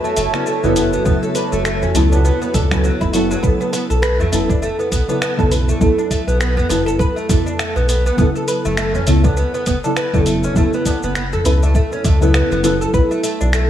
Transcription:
Already playing: A3 F#4 A4 C#5 E5 A5
0.04 A3, shaker
0.17 F#1 A3, open hi-hat, shaker
0.33 C#3 F#3 B3 C#4 E4 A4, finger snap, tabla na, shaker
0.46 A3, shaker
0.63 F#1 C#3 F#3 B3 E4 A4, tabla na, tabla tin, tabla ge, shaker
0.76 B3, open hi-hat, shaker
0.93 B3, tabla na, shaker
1.04 F#1 C#3 F#3 B3 E4 A4, kick, shaker
1.23 A4, shaker
1.35 B4, open hi-hat, tabla na, shaker
1.52 F#1 A3, shaker
1.65 A3, finger snap, shaker
1.82 C#4, tabla ge, shaker
1.94 C#2 C#3 F#3 A3 B3 E4 A4, open hi-hat, shaker
2.12 B3, tabla na, tabla tin, shaker
2.25 B3, shaker
2.42 B3, tabla tin, shaker
2.54 C#2 A4, kick, open hi-hat, tabla na, tabla ge, shaker
2.71 C#3 F#3 B3 C#4 E4 A4, finger snap, kick, shaker
2.84 F#3, shaker
3.01 F#1 E4, kick, shaker
3.13 C#3 F#3 B3 E4 F#4 A4, open hi-hat, shaker
3.31 F#3, tabla na, shaker
3.42 B1 C#3 F#3 B3 E4 A4, kick, shaker
3.61 B3, shaker
3.73 B3, open hi-hat, shaker
3.90 B1 A4, shaker
4.02 B4, finger snap, shaker
4.20 A3, tabla ge, shaker
4.32 F#1 C#3 F#3 A3 B3 E4 A4, open hi-hat, shaker
4.49 D4, kick, tabla na, tabla tin, shaker
4.62 A3, shaker
4.79 B3, shaker
4.92 B1 B3, kick, open hi-hat, shaker
5.08 C#3 F#3 B3 E4 A4, tabla na, shaker
5.22 B3, finger snap, shaker
5.37 B1 C#3 F#3 B3 E4 A4, kick, tabla na, tabla tin, tabla ge, shaker
5.51 B4, open hi-hat, shaker
5.69 A3, tabla na, shaker
5.80 B1 F#3 A3 B3 E4 A4, kick, shaker
5.98 D4, shaker
6.11 A3, kick, open hi-hat, shaker
6.28 B1 B3, shaker
6.40 B3, finger snap, shaker
6.57 B3, tabla ge, shaker
6.69 F#1 F#3 B3 E4 A4, open hi-hat, shaker
6.86 A4, tabla tin, shaker
6.99 B4, kick, shaker
7.16 A3, tabla tin, shaker
7.29 B1 C#3 F#3 A3 B3 E4 A4, kick, open hi-hat, tabla na, tabla ge, shaker
7.46 D4, tabla tin, shaker
7.59 A3, finger snap, shaker
7.76 B1 B3, shaker
7.89 B3, open hi-hat, shaker
8.06 B3, shaker
8.17 F#1 C#3 F#3 B3 E4, kick, shaker
8.21 A4
8.36 A4, shaker
8.48 B4, open hi-hat, shaker
8.65 F#1 A3, shaker
8.77 A3, finger snap, shaker
8.94 C#4, tabla ge, shaker
9.07 C#2 C#3 F#3 A3 B3 E4 A4, open hi-hat, shaker
9.24 B3, kick, tabla na, tabla tin, shaker
9.37 B3, shaker
9.54 B3, shaker
9.66 F#1 B3, kick, open hi-hat, shaker
9.84 C#3 F#3 B3 E4 A4, tabla na, shaker
9.97 B4, finger snap, shaker
10.13 F#1 C#3 F#3 A3 B3 E4 A4, kick, tabla na, tabla tin, tabla ge, shaker
10.26 A3, open hi-hat, shaker
10.43 C#4, tabla na, shaker
10.54 F#1 C#3 F#3 A3 B3 E4, kick, shaker
10.58 A4
10.73 B3, shaker
10.86 B3, kick, open hi-hat, tabla na, shaker
11.03 F#1 B3, shaker
11.15 B3, finger snap, shaker
11.33 A4, tabla ge, shaker
11.44 C#2 C#3 F#3 B3 E4 A4 B4, open hi-hat, shaker
11.63 A3, tabla na, tabla tin, shaker
11.75 A3, kick, shaker
11.92 C#4, tabla tin, shaker
12.04 C#2 A3, kick, open hi-hat, tabla na, tabla ge, shaker
12.20 C#3 F#3 B3 E4 A4, tabla tin, shaker
12.34 B3, finger snap, shaker
12.52 F#1 B3, shaker
12.63 C#3 F#3 B3 E4 A4, open hi-hat, shaker
12.81 A4, shaker
12.93 B1 F#3 B3 E4 A4 B4, kick, shaker
13.11 A3, shaker
13.23 A3, open hi-hat, shaker
13.41 B1 D4, shaker
13.53 A3, finger snap, shaker

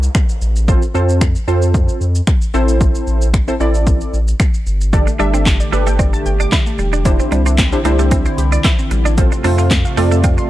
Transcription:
Already playing: downlifter
0.03 shaker
0.15 finger snap, kick, shaker
0.29 shaker
0.42 A1, shaker
0.56 shaker
0.68 C4 F4 A4 C5, kick, shaker
0.82 shaker
0.94 F2 C4 F4 A4 C5, shaker
1.09 shaker
1.21 finger snap, kick, shaker
1.35 shaker
1.48 F2 C4 F4 A4 C5, shaker
1.62 shaker
1.74 kick, shaker
1.89 shaker
2.01 F2, shaker
2.15 shaker
2.27 finger snap, kick, shaker
2.42 shaker
2.54 A1 C4 E4 A4 C5, shaker
2.69 shaker
2.81 kick, shaker
2.95 shaker
3.07 A1, shaker
3.22 shaker
3.34 finger snap, kick, shaker
3.48 C4 E4 A4 C5, shaker
3.60 A1 C4 E4 A4 D5, shaker
3.74 shaker
3.87 kick, shaker
4.01 shaker
4.14 A1, shaker
4.28 shaker
4.40 finger snap, kick, shaker
4.54 shaker
4.67 G1, shaker
4.81 shaker
4.93 D3 A3 D4 G4 A4 D5, kick, shaker
5.07 A3, muted clean electric guitar stroke, shaker
5.19 G1 G3 D4 G4 A4 E5, shaker
5.34 C4 D4, shaker
5.46 A3, muted clean electric guitar stroke, kick, snare, clap, shaker
5.60 D5, shaker
5.72 G1 A3 D4 G4 A4 B4, shaker
5.87 A3 G5, shaker
5.99 C4 D5, kick, shaker
6.13 A5, muted clean electric guitar stroke, shaker
6.26 G1 G5, shaker
6.40 D4 D6, shaker
6.52 D3 E4, kick, snare, clap, shaker
6.66 A3, shaker
6.79 E1 G3, muted clean electric guitar stroke, shaker
6.93 D4, shaker
7.05 D3 E3 C4 D4 E4 G4 C5, kick, closed hi-hat, shaker
7.19 C4, muted clean electric guitar stroke, shaker
7.32 C2 G3 D4, closed hi-hat, shaker
7.46 C4 D4, shaker
7.58 C4, muted clean electric guitar stroke, kick, snare, clap, closed hi-hat, shaker
7.72 D4 E4 G4 C5, shaker
7.85 C2 A3 D4 E4 G4 C5, closed hi-hat, shaker
7.99 A3 G4, shaker
8.11 C4 E4, kick, closed hi-hat, shaker
8.26 C5, muted clean electric guitar stroke, shaker
8.38 C2 G4, closed hi-hat, shaker
8.52 D4 D5, shaker
8.64 E3 E4, kick, snare, clap, closed hi-hat, shaker
8.79 C4, shaker
8.91 A1 G3, muted clean electric guitar stroke, closed hi-hat, shaker
9.05 D4, shaker
9.17 C3 F3 A3 C4 F4 A4 C5, kick, closed hi-hat, riser, shaker
9.32 C4, muted clean electric guitar stroke, shaker
9.44 F2 A3 C4 D4 F4 A4 C5, open hi-hat, shaker
9.58 C4 F4, shaker
9.71 C4, muted clean electric guitar stroke, kick, snare, clap, closed hi-hat, shaker
9.85 F5, shaker
9.97 F2 A3 C4 F4 A4 D5, open hi-hat, shaker
10.11 A3 A5, shaker
10.24 C4 F5, kick, closed hi-hat, shaker
10.38 C6, muted clean electric guitar stroke, shaker

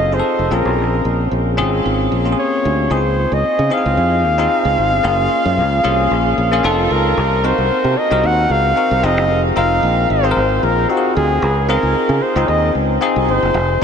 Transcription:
Already playing: F#1 C4 D#4 F4 G#4 A4 D#5
0.12 C4 D#4 F4 G#4 C5
0.19 A4
0.39 F1
0.51 A#1 C4 C#4 F4 G#4 A#4
0.65 B1
0.78 A#1
1.05 A#1
1.31 A#1
1.57 G#1 C4 C#4 F4 G#4
1.85 G#1
2.12 A#1
2.25 A#3 C#4 F4 G4
2.32 G#4
2.39 C#5
2.65 D2
2.90 C#2 C4 D#4 E4 G#4 C5
2.97 F4
3.32 C#2 D#5
3.44 muted fingered electric bass stroke
3.59 C#3
3.70 C4 D#4 E4 G#4 F5
3.77 F4
3.86 C#2
3.97 F2
4.24 D#2
4.38 C4 D#4 F4 G#4
4.65 C#2
4.78 G#1
4.92 G1
5.03 F#1 A#3 C#4 F4 G#4
5.45 F#2
5.57 C#2
5.83 C2 A#3 C#4 F4 G#4
6.11 A#1
6.38 A#1
6.52 A#3 C#4 F4 G#4
6.63 F1 C4 D#4 F4 A4
6.91 C#2 A#4
7.17 C2
7.44 C4 D#4 F#4 A#4 C5
7.58 C2
7.70 muted fingered electric bass stroke
7.84 C3
7.98 D#5
8.11 C2 C4 D#4 F#4 A#4
8.24 D#2 F#5
8.50 C#2 F5
8.76 C4 D#4 F#4 A#4
8.91 C2
9.03 F1 C4 D#4 F4 G#4 D#5
9.17 F#1
9.30 F1
9.56 F1 C4 D#4 F4 A#4 F5
9.83 A#1
10.10 G#1 C5
10.23 C4 D#4 F4 G#4
10.31 A#4
10.36 G#1
10.63 A#1 A#4
10.89 C4 D#4 F4 F#4 G4
10.97 G#4
11.16 D2 G#4
11.42 C#2
11.68 C4 D#4 F4 G#4 A#4
11.83 C#2
11.95 muted fingered electric bass stroke
12.09 C#3
12.22 C5
12.36 C#2 C4 D#4 F4 G#4
12.48 D#2 D#5
12.75 C#2
13.01 C4 D#4 F4 G#4
13.16 C2
13.28 G1 C5
13.42 F#1
13.54 F1

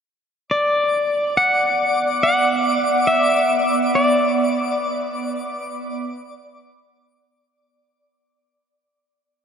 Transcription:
0.48 B3 D5 D6
1.37 F#5
2.23 F#5
3.07 E5
3.95 D5

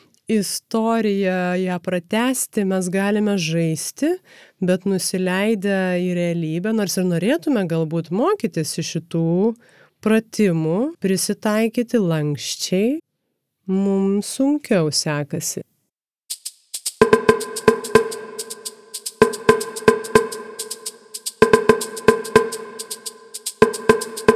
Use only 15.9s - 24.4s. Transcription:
16.31 shaker
16.46 shaker
16.74 shaker
16.86 shaker
17.02 cross-stick, shaker
17.13 cross-stick, shaker
17.29 cross-stick, shaker
17.41 shaker
17.57 shaker
17.68 cross-stick, shaker
17.84 shaker
17.95 cross-stick, shaker
18.12 shaker
18.39 shaker
18.51 shaker
18.66 shaker
18.94 shaker
19.06 shaker
19.22 cross-stick, shaker
19.33 shaker
19.49 cross-stick, shaker
19.61 shaker
19.77 shaker
19.88 cross-stick, shaker
20.05 shaker
20.15 cross-stick, shaker
20.32 shaker
20.59 shaker
20.71 shaker
20.86 shaker
21.15 shaker
21.27 shaker
21.42 cross-stick, shaker
21.53 cross-stick, shaker
21.69 cross-stick, shaker
21.81 shaker
21.97 shaker
22.08 cross-stick, shaker
22.25 shaker
22.36 cross-stick, shaker
22.52 shaker
22.80 shaker
22.91 shaker
23.06 shaker
23.35 shaker
23.46 shaker
23.62 cross-stick, shaker
23.74 shaker
23.89 cross-stick, shaker
24.01 shaker
24.17 shaker
24.28 cross-stick, shaker

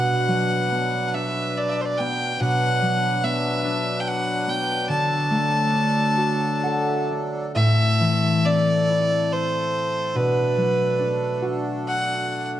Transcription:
Already playing: B2 F#3 B3 D4 E4 G4 B4 F#5
0.28 F#3
0.72 B3
1.08 F#5
1.13 D4 E5
1.57 D5
1.69 D5 E5
1.81 C5
1.85 D5
1.98 B3 G5
2.40 B2 F#3 D4 F#5
2.82 F#3
3.23 B3 E5
3.65 D4
4.00 G5
4.08 F#5
4.48 B3 G5
4.89 D3 A4 A5
5.31 A3
5.73 D4
6.18 F#4 A5
6.40 G5
6.63 A4 F#5
6.88 E5
7.11 D4 D5
7.54 A2 A3 C4 A4 E5
8.00 E3
8.45 C4 D5
8.90 E4
9.33 C5
10.14 B2 D4 B4
10.57 F#3
10.99 D4
11.42 F#4
11.88 F#5

